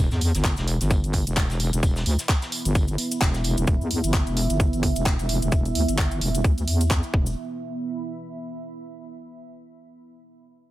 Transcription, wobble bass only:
0.12 0.33 E2 medium
0.35 0.56 G1 medium
0.58 0.79 E1 medium
0.81 1.25 G1 medium
1.27 1.71 E1 medium
1.73 1.81 E1 medium
1.83 2.04 E1 loud
2.06 2.17 D2 medium
2.65 2.97 G1 medium
3.21 3.56 E1 medium
3.58 3.66 E1 medium
3.68 3.79 E1 loud
3.81 4.02 E2 medium
4.04 4.25 G1 loud
4.27 4.48 E1 medium
4.50 4.94 G1 medium
4.96 5.40 E1 loud
5.42 5.51 E1 medium
5.52 5.74 E1 loud
5.75 5.86 D2 medium
5.88 6.20 G1 medium
6.21 6.43 E1 medium
6.44 6.66 D2 loud
6.67 7.02 E2 medium
7.14 7.35 E1 loud

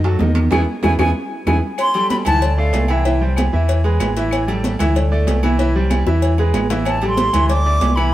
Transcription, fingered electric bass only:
0.00 0.16 F#2 medium
0.20 0.50 E2 medium
0.51 0.64 E2 loud
0.83 0.95 E2 loud
0.99 1.11 E2 loud
1.46 1.59 E2 medium
2.26 2.71 D2 medium
2.73 3.47 C2 loud
3.53 3.97 E2 medium
4.01 4.74 A1 loud
4.80 5.24 D2 loud
5.28 6.01 C2 medium
6.06 6.51 E2 medium
6.54 7.28 A1 loud
7.33 7.78 D2 loud
7.81 8.14 C2 loud

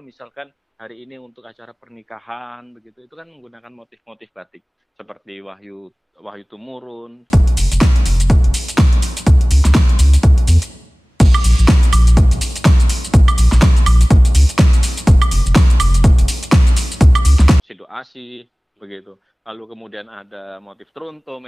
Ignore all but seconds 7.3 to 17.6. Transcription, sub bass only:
7.33 7.42 F1 loud
7.57 7.67 F1 loud
7.72 7.78 F1 medium
8.06 8.36 F1 loud
8.44 8.51 F1 medium
9.27 9.36 C#2 loud
9.51 9.60 C#2 loud
9.65 9.72 C#2 medium
9.99 10.17 C#2 loud
10.23 10.33 C#2 loud
10.48 10.57 E2 loud
11.20 11.30 A#1 loud
11.44 11.54 A#1 loud
11.59 11.65 A#1 medium
11.93 12.23 A#1 loud
12.31 12.38 A#1 medium
13.14 13.23 A#1 loud
13.38 13.47 A#1 loud
13.52 13.59 A#1 medium
13.86 14.04 A#1 loud
14.10 14.20 A#1 loud
14.35 14.44 C#2 loud
15.07 15.17 F1 loud
15.31 15.41 F1 loud
15.46 15.52 F1 medium
15.80 16.10 F1 loud
16.18 16.25 F1 medium
17.01 17.10 C#2 loud
17.25 17.34 C#2 loud
17.39 17.46 C#2 medium

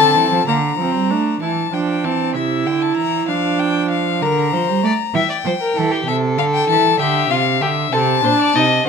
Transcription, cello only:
0.00 0.17 D3 medium
0.16 0.31 E3 medium
0.31 0.47 F3 medium
0.47 0.77 D3 medium
0.79 0.96 F3 medium
0.94 1.12 G3 medium
1.10 1.41 A3 medium
1.41 1.72 E3 medium
1.72 2.06 F3 medium
2.04 2.37 E3 medium
2.35 2.68 C3 medium
2.66 2.97 D3 medium
2.97 3.28 E3 medium
3.28 4.23 F3 medium
4.22 4.54 D3 medium
4.53 4.70 F3 medium
4.68 4.82 G3 medium
4.83 4.91 A3 medium
5.14 5.22 E3 medium
5.45 5.53 F3 medium
5.76 6.06 E3 medium
6.07 6.39 C3 medium
6.38 6.68 D3 medium
6.69 6.99 E3 medium
7.00 7.30 D3 medium
7.30 7.62 C3 medium
7.61 7.92 D3 medium
7.92 8.23 C3 medium
8.24 8.32 A#2 medium
8.55 8.86 C3 medium

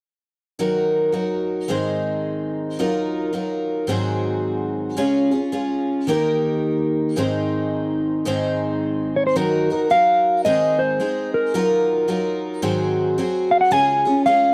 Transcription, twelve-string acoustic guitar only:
0.59 1.14 D#3 medium
0.59 1.11 F#3 soft
0.59 1.13 D#4 soft
0.59 1.12 F#4 medium
0.59 1.13 A#4 medium
1.12 1.68 F#3 soft
1.12 1.69 D#4 soft
1.12 1.69 F#4 soft
1.12 1.69 A#4 soft
1.68 2.78 G#2 medium
1.68 2.78 D#3 medium
1.68 2.78 G#3 medium
1.68 2.79 C4 medium
1.68 2.78 D#4 medium
1.68 2.79 C5 medium
2.79 3.31 F#3 medium
2.79 3.32 D#4 medium
2.79 3.32 F4 medium
2.79 3.33 A#4 medium
3.33 3.87 F#3 soft
3.33 3.88 D#4 soft
3.33 3.88 F4 soft
3.33 3.89 A#4 soft
3.87 4.97 G#2 medium
3.87 4.96 D#3 medium
3.87 4.97 F#3 medium
3.87 4.97 C4 medium
3.87 4.97 F#4 medium
3.87 4.97 G#4 medium
4.97 5.31 C#3 medium
4.97 5.31 G#3 medium
4.97 5.31 C#4 medium
4.97 5.31 F4 medium
4.97 5.30 G#4 medium
5.31 5.51 C#4 soft
5.31 5.52 F4 soft
5.31 5.52 G#4 soft
5.52 6.07 G#3 soft
5.52 6.07 C#4 soft
5.52 6.07 F4 soft
5.52 6.08 G#4 soft
6.07 7.16 D#3 medium
6.07 7.17 A#3 medium
6.07 7.17 D#4 medium
6.07 7.17 G4 medium
6.07 7.18 A#4 medium
7.16 8.24 G#2 medium
7.16 8.25 D#3 medium
7.16 8.26 G#3 medium
7.16 8.26 C4 medium
7.16 8.26 D#4 medium
7.16 8.26 C5 medium
8.25 9.35 G#2 medium
8.25 9.34 D#3 medium
8.25 9.35 G#3 medium
8.25 9.36 C4 medium
8.25 9.35 D#4 medium
8.25 9.36 C5 medium
9.35 9.69 D#3 medium
9.35 9.69 F#3 medium
9.35 9.69 D#4 medium
9.35 9.69 F#4 medium
9.35 9.69 A#4 medium
9.70 9.89 D#4 soft
9.70 9.90 F#4 soft
9.70 9.90 A#4 soft
9.90 10.44 F#3 soft
9.90 10.45 D#4 soft
9.90 10.45 F#4 soft
9.90 10.45 A#4 soft
10.45 10.99 G#2 medium
10.45 11.00 D#3 medium
10.45 10.98 G#3 medium
10.45 10.99 C4 medium
10.45 11.00 D#4 medium
10.45 11.00 G#4 medium
11.00 11.54 G#3 soft
11.00 11.54 C4 soft
11.00 11.54 D#4 soft
11.00 11.55 G#4 soft
11.54 12.07 F#3 medium
11.54 12.07 D#4 medium
11.54 12.08 F4 medium
11.54 12.09 A#4 medium
12.08 12.62 F#3 soft
12.08 12.62 D#4 soft
12.08 12.62 F4 medium
12.08 12.63 A#4 soft
12.62 13.17 G#2 medium
12.62 13.17 D#3 medium
12.62 13.16 F#3 medium
12.62 13.17 C4 medium
12.62 13.17 F#4 medium
12.62 13.18 G#4 medium
13.18 13.71 F#3 soft
13.18 13.71 C4 soft
13.18 13.71 F#4 soft
13.18 13.71 G#4 medium
13.71 14.05 C#3 medium
13.71 14.05 G#3 medium
13.71 14.05 C#4 medium
13.71 14.05 F4 medium
13.71 14.04 G#4 medium
14.05 14.25 C#4 soft
14.05 14.26 F4 soft
14.05 14.26 G#4 soft
14.26 14.53 G#3 soft
14.26 14.53 C#4 soft
14.26 14.53 F4 soft
14.26 14.53 G#4 soft

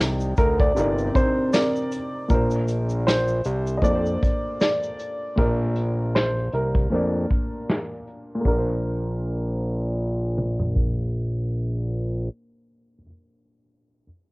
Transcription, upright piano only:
0.38 0.60 A#4 medium
0.60 1.17 D5 medium
1.16 1.55 C5 medium
1.53 2.10 A#4 medium
1.53 2.26 D5 loud
2.30 3.09 A#4 medium
3.07 3.74 C5 loud
3.77 3.84 D#5 medium
3.84 4.60 D5 loud
4.61 5.40 D5 medium
5.38 6.11 A#4 medium
6.15 6.54 C5 medium
6.54 8.03 A#4 medium
8.48 13.00 A#4 medium

